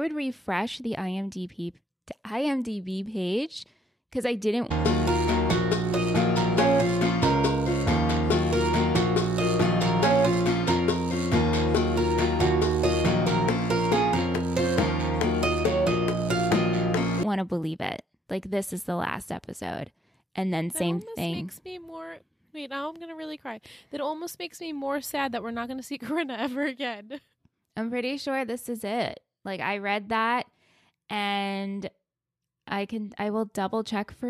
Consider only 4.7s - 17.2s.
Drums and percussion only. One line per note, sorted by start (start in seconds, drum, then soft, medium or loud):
4.86 cowbell loud
4.86 long guiro medium
4.86 maracas medium
5.08 maracas soft
5.29 cowbell medium
5.29 short guiro medium
5.29 maracas soft
5.50 cowbell medium
5.50 short guiro medium
5.50 maracas medium
5.72 cowbell loud
5.72 long guiro medium
5.72 maracas medium
5.93 maracas soft
6.15 cowbell medium
6.15 short guiro medium
6.15 maracas soft
6.36 short guiro medium
6.36 maracas medium
6.57 cowbell loud
6.57 long guiro medium
6.57 maracas medium
6.79 maracas soft
7.01 cowbell medium
7.01 short guiro medium
7.01 maracas soft
7.22 cowbell medium
7.22 short guiro medium
7.22 maracas medium
7.44 cowbell medium
7.44 long guiro medium
7.44 maracas medium
7.66 maracas soft
7.87 cowbell medium
7.87 short guiro medium
7.87 maracas soft
8.09 cowbell medium
8.09 short guiro medium
8.09 maracas medium
8.30 cowbell loud
8.30 long guiro medium
8.30 maracas medium
8.53 maracas soft
8.73 cowbell medium
8.73 short guiro medium
8.73 maracas soft
8.95 cowbell medium
8.95 short guiro medium
8.95 maracas medium
9.16 cowbell loud
9.16 long guiro medium
9.16 maracas medium
9.38 maracas soft
9.59 cowbell medium
9.59 short guiro medium
9.59 maracas soft
9.81 short guiro medium
9.81 maracas medium
10.02 cowbell loud
10.02 long guiro medium
10.02 maracas medium
10.24 maracas soft
10.46 cowbell medium
10.46 short guiro medium
10.46 maracas soft
10.67 cowbell medium
10.67 short guiro medium
10.67 maracas medium
10.88 cowbell loud
10.88 long guiro medium
10.88 maracas medium
11.10 maracas soft
11.32 cowbell medium
11.32 short guiro medium
11.32 maracas soft
11.53 cowbell medium
11.53 short guiro medium
11.53 maracas medium
11.75 cowbell loud
11.75 long guiro medium
11.75 maracas medium
11.97 maracas soft
12.18 cowbell medium
12.18 short guiro medium
12.18 maracas soft
12.40 cowbell medium
12.40 short guiro medium
12.40 maracas medium
12.62 cowbell loud
12.62 long guiro medium
12.62 maracas medium
12.84 maracas soft
13.05 cowbell medium
13.05 short guiro medium
13.05 maracas soft
13.27 short guiro medium
13.27 maracas medium
13.49 high bongo medium
13.49 long guiro medium
13.92 high bongo medium
13.92 short guiro medium
14.14 short guiro medium
14.35 high bongo medium
14.35 long guiro medium
14.78 high bongo medium
14.78 low bongo medium
14.78 short guiro medium
15.00 short guiro medium
15.21 high bongo medium
15.21 long guiro medium
15.44 high bongo soft
15.64 high bongo medium
15.64 short guiro medium
15.86 high bongo soft
15.86 short guiro medium
16.08 high bongo medium
16.08 long guiro medium
16.30 high bongo soft
16.52 high bongo medium
16.52 low bongo medium
16.52 short guiro medium
16.73 short guiro medium
16.94 high bongo medium
16.94 long guiro medium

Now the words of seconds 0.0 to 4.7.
would refresh the IMDb to IMDb page cuz I didn't